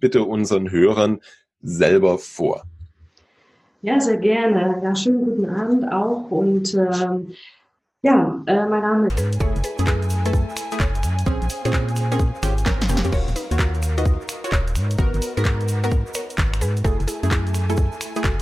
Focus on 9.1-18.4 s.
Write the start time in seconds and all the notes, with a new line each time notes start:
Already playing: B3 C#4 D#4 A#4
9.17 G#2 G#4 B4, open hi-hat, shaker
9.32 closed hi-hat, shaker
9.40 F#1 A3 E4 G#4 A4 C#5 G#5, kick, shaker
9.56 F#1, closed hi-hat, shaker
9.64 G#4 B4, open hi-hat, shaker
9.78 F#2 A3 E4 G#4, closed hi-hat, shaker
9.87 G#4 B4, kick, clap, shaker
10.02 closed hi-hat, shaker
10.10 open hi-hat, shaker
10.25 A3 E4 G#4 A4 B4, closed hi-hat, shaker
10.33 kick, shaker
10.50 shaker
10.57 finger snap, open hi-hat, shaker
10.71 A3 E4 G#4, closed hi-hat, shaker
10.80 F#1 A4 C#5, kick, clap, shaker
10.94 closed hi-hat, shaker
11.03 F#2, finger snap, open hi-hat, shaker
11.19 closed hi-hat, shaker
11.26 A#1 C4 C#4 G#4 C5 F5, kick, shaker
11.42 A#1, closed hi-hat, shaker
11.50 open hi-hat, shaker
11.65 A#2 C4 C#4 G#4 C5, closed hi-hat, shaker
11.73 kick, clap, shaker
11.89 closed hi-hat, shaker
11.96 finger snap, open hi-hat, shaker
12.12 C4 C#4 G#4 A#4, closed hi-hat, shaker
12.19 kick, shaker
12.35 shaker
12.43 G#1 C4 C#4 F4 G4 G#4, finger snap, open hi-hat, shaker
12.58 closed hi-hat, shaker
12.66 C4 C#4 A#4, kick, snare, clap, shaker
12.81 snare, closed hi-hat, shaker
12.89 F1 A#3 C4 C#4 G4, open hi-hat, shaker
12.97 snare
13.04 F2 C4 C#4 G4, closed hi-hat, shaker
13.12 D#1 F4 F#4 A#4 C#5, kick, crash, shaker
13.28 D#1, closed hi-hat, shaker
13.36 D#4 B4, open hi-hat, shaker
13.51 D#2 F4 F#4 C#5, closed hi-hat, shaker
13.59 F#4 A#4, kick, clap, shaker
13.74 closed hi-hat, shaker
13.82 finger snap, open hi-hat, shaker
13.97 D#4 F4 F#4 B4 D#5, closed hi-hat, shaker
14.05 kick, shaker
14.21 shaker
14.29 finger snap, open hi-hat, shaker
14.44 F4 F#4 C#5, closed hi-hat, shaker
14.52 D#1 A#4 C#5, kick, clap, shaker
14.67 closed hi-hat, shaker
14.75 G#2 B3 D#4 F#4 A#4, finger snap, open hi-hat, shaker
14.91 closed hi-hat, shaker
14.98 G#1 B3 F#4 A#4, kick, shaker
15.14 G#1, closed hi-hat, shaker
15.22 open hi-hat, shaker
15.37 G#2 B3 F#4 G#4 A#4 B4, closed hi-hat, shaker
15.44 kick, clap, shaker
15.61 closed hi-hat, shaker
15.68 open hi-hat, shaker
15.84 B3 F#4 A#4, closed hi-hat, shaker
15.91 kick, shaker
16.07 shaker
16.14 A#4 C#5, finger snap, open hi-hat, shaker
16.30 closed hi-hat, shaker
16.38 G#1, kick, clap, shaker
16.54 finger snap, closed hi-hat, shaker
16.61 G#2 G#4 B4, open hi-hat, shaker
16.77 closed hi-hat, shaker
16.84 F#1 A3 E4 F#4 G#4 A4 G#5, kick, shaker
17.00 F#1, closed hi-hat, shaker
17.07 E4 G#4, open hi-hat, shaker
17.23 F#2 A3 E4 G#4, closed hi-hat, shaker
17.31 E4 G#4, kick, clap, shaker
17.47 closed hi-hat, shaker
17.54 finger snap, open hi-hat, shaker
17.69 A3 E4 G#4 A4, closed hi-hat, shaker
17.77 kick, shaker
17.92 shaker
18.01 finger snap, open hi-hat, shaker
18.15 A3 E4 G#4, closed hi-hat, shaker
18.24 F#1 F#4 A4, kick, clap, shaker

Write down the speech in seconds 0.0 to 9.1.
bitte unseren Hörern selber vor? Ja, sehr gerne. Ja, schönen guten Abend auch. Und ähm, ja, äh, mein Name